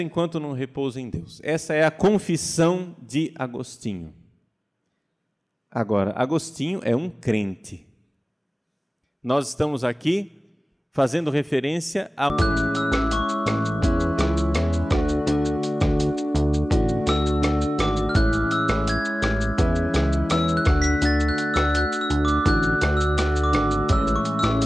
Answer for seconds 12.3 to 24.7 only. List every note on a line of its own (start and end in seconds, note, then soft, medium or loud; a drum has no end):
12.30 12.41 D6 medium
12.38 12.67 A1 medium
12.38 12.93 A2 medium
12.38 12.93 E3 medium
12.38 12.93 G#3 medium
12.38 12.92 C#4 medium
12.38 12.91 E4 medium
12.38 12.77 F#6 loud
12.38 kick loud
12.38 closed hi-hat medium
12.38 shaker medium
12.57 shaker medium
12.75 13.13 E6 medium
12.75 closed hi-hat soft
12.75 shaker soft
12.92 13.21 A1 loud
12.92 13.82 G#3 soft
12.92 13.82 C#4 medium
12.92 13.82 E4 medium
12.92 cross-stick medium
12.92 shaker medium
13.11 14.16 C#6 medium
13.11 closed hi-hat medium
13.11 shaker medium
13.29 shaker medium
13.46 13.84 A1 medium
13.46 cross-stick loud
13.46 closed hi-hat soft
13.46 shaker soft
13.65 shaker soft
13.82 14.11 E2 loud
13.82 14.17 E3 medium
13.82 14.18 G#3 medium
13.82 14.18 C#4 medium
13.82 14.19 E4 medium
13.82 kick medium
13.82 closed hi-hat medium
13.82 shaker medium
14.00 shaker soft
14.18 14.55 C#2 medium
14.18 14.53 E3 medium
14.18 14.54 G#3 medium
14.18 14.55 C#4 medium
14.18 14.56 E4 medium
14.18 cross-stick medium
14.18 closed hi-hat medium
14.18 shaker medium
14.37 shaker medium
14.54 14.83 E2 medium
14.54 14.91 E3 medium
14.54 14.91 G#3 medium
14.54 14.92 C#4 medium
14.54 14.92 E4 medium
14.54 cross-stick medium
14.54 closed hi-hat medium
14.54 shaker medium
14.73 shaker soft
14.91 15.20 D2 medium
14.91 15.25 D3 medium
14.91 15.26 A3 medium
14.91 15.27 D4 medium
14.91 15.27 F#4 medium
14.91 kick loud
14.91 cross-stick medium
14.91 closed hi-hat soft
14.91 shaker soft
15.09 shaker soft
15.27 15.56 D2 medium
15.27 15.81 D3 medium
15.27 15.81 A3 medium
15.27 15.81 D4 loud
15.27 15.80 F#4 medium
15.27 closed hi-hat medium
15.27 shaker medium
15.45 shaker medium
15.63 closed hi-hat soft
15.63 shaker soft
15.81 16.10 D2 loud
15.81 16.71 A3 soft
15.81 16.71 D4 medium
15.81 16.71 F#4 medium
15.81 kick loud
15.81 cross-stick medium
15.81 shaker medium
16.00 closed hi-hat medium
16.00 shaker medium
16.18 shaker medium
16.35 16.64 D2 loud
16.35 closed hi-hat soft
16.35 shaker soft
16.54 shaker soft
16.70 17.00 A1 medium
16.70 17.05 D3 medium
16.70 17.06 A3 medium
16.70 17.07 D4 medium
16.70 17.07 F#4 medium
16.70 kick medium
16.70 closed hi-hat medium
16.70 shaker medium
16.89 shaker soft
17.06 17.64 D2 medium
17.06 17.41 D3 medium
17.06 17.42 A3 medium
17.06 17.43 D4 medium
17.06 17.43 F#4 medium
17.06 17.82 E6 medium
17.06 cross-stick medium
17.06 closed hi-hat medium
17.06 shaker medium
17.26 shaker soft
17.42 17.77 D3 medium
17.42 17.78 A3 medium
17.42 17.79 D4 medium
17.42 17.80 F#4 medium
17.42 cross-stick loud
17.42 closed hi-hat medium
17.42 shaker medium
17.61 shaker soft
17.79 18.08 G#1 medium
17.79 18.15 D3 soft
17.79 18.15 A3 medium
17.79 18.16 D4 medium
17.79 18.16 F#4 medium
17.79 18.10 D6 medium
17.79 cross-stick medium
17.79 closed hi-hat soft
17.79 shaker soft
17.97 shaker soft
18.09 18.16 F6 medium
18.15 18.44 A1 loud
18.15 18.69 A2 medium
18.15 18.69 E3 medium
18.15 18.69 G#3 medium
18.15 18.69 C#4 medium
18.15 18.68 E4 medium
18.15 18.53 F#6 medium
18.15 kick loud
18.15 closed hi-hat medium
18.15 shaker medium
18.33 shaker medium
18.51 18.68 E6 medium
18.51 closed hi-hat soft
18.51 shaker soft
18.68 18.98 A1 loud
18.68 19.58 G#3 soft
18.68 19.58 C#4 medium
18.68 19.59 E4 medium
18.68 cross-stick medium
18.68 shaker medium
18.87 19.92 G#6 medium
18.87 closed hi-hat medium
18.87 shaker medium
19.05 shaker medium
19.22 19.51 A1 loud
19.22 cross-stick loud
19.22 closed hi-hat soft
19.22 shaker soft
19.41 shaker soft
19.58 19.87 E2 loud
19.58 19.93 E3 medium
19.58 19.94 G#3 medium
19.58 19.95 C#4 medium
19.58 19.96 E4 medium
19.58 kick medium
19.58 closed hi-hat medium
19.58 shaker medium
19.76 shaker soft
19.94 20.23 C#2 loud
19.94 20.29 E3 medium
19.94 20.30 G#3 medium
19.94 20.31 C#4 medium
19.94 20.32 E4 medium
19.94 cross-stick medium
19.94 closed hi-hat medium
19.94 shaker medium
20.13 shaker medium
20.30 20.59 E2 loud
20.30 20.66 E3 medium
20.30 20.67 G#3 medium
20.30 20.67 C#4 medium
20.30 20.68 E4 medium
20.30 20.53 E6 loud
20.30 cross-stick medium
20.30 closed hi-hat medium
20.30 shaker medium
20.48 shaker soft
20.57 20.80 F#6 medium
20.65 20.95 D2 medium
20.65 21.01 D3 medium
20.65 21.02 A3 medium
20.65 21.02 D4 medium
20.65 21.03 F#4 medium
20.65 kick loud
20.65 cross-stick medium
20.65 closed hi-hat soft
20.65 shaker soft
20.82 21.05 B6 loud
20.82 shaker soft
21.02 21.31 D2 loud
21.02 21.56 D3 medium
21.02 21.57 A3 medium
21.02 21.56 D4 medium
21.02 21.55 F#4 medium
21.02 21.29 A6 loud
21.02 closed hi-hat medium
21.02 shaker medium
21.20 shaker medium
21.28 21.52 F#6 medium
21.38 closed hi-hat soft
21.38 shaker soft
21.54 21.85 D2 loud
21.54 22.46 D4 medium
21.54 22.46 F#4 medium
21.54 21.74 E6 medium
21.54 cross-stick medium
21.54 shaker medium
21.58 22.46 A3 soft
21.75 22.00 F#6 medium
21.75 closed hi-hat medium
21.75 shaker medium
21.92 shaker medium
22.01 22.22 E6 medium
22.10 22.39 D2 medium
22.10 closed hi-hat medium
22.10 shaker soft
22.25 22.35 D6 medium
22.25 shaker soft
22.45 22.75 A1 loud
22.45 22.80 D3 medium
22.45 22.82 A3 medium
22.45 22.82 D4 medium
22.45 22.83 F#4 medium
22.45 22.96 F#6 loud
22.45 kick medium
22.45 closed hi-hat medium
22.45 shaker medium
22.63 shaker medium
22.81 23.55 D2 medium
22.81 23.16 D3 medium
22.81 23.17 A3 medium
22.81 23.18 D4 medium
22.81 23.18 F#4 medium
22.81 cross-stick medium
22.81 closed hi-hat medium
22.81 shaker medium
22.97 23.45 E6 medium
22.97 shaker medium
23.17 23.52 D3 medium
23.17 23.53 A3 medium
23.17 23.54 D4 medium
23.17 23.54 F#4 medium
23.17 cross-stick loud
23.17 closed hi-hat medium
23.17 shaker medium
23.36 shaker soft
23.44 23.87 D6 medium
23.53 23.82 G#1 medium
23.53 23.89 D3 medium
23.53 23.90 A3 medium
23.53 23.90 D4 medium
23.53 23.91 F#4 medium
23.53 cross-stick medium
23.53 closed hi-hat soft
23.53 shaker soft
23.71 shaker soft
23.89 24.18 A1 loud
23.89 24.43 A2 medium
23.89 24.44 E3 medium
23.89 24.44 G#3 medium
23.89 24.43 C#4 medium
23.89 24.42 E4 medium
23.89 24.03 E6 medium
23.89 kick loud
23.89 closed hi-hat medium
23.89 shaker medium
24.07 shaker medium
24.16 24.39 C#6 medium
24.25 closed hi-hat soft
24.25 shaker soft
24.39 24.66 A1 loud
24.39 24.66 E6 loud
24.39 shaker medium
24.43 24.66 G#3 soft
24.43 24.66 C#4 soft
24.43 24.66 E4 medium
24.43 cross-stick medium
24.62 closed hi-hat medium
24.62 shaker medium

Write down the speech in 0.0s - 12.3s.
enquanto não repousa em Deus. Essa é a confissão de Agostinho. Agora, Agostinho é um crente. Nós estamos aqui fazendo referência a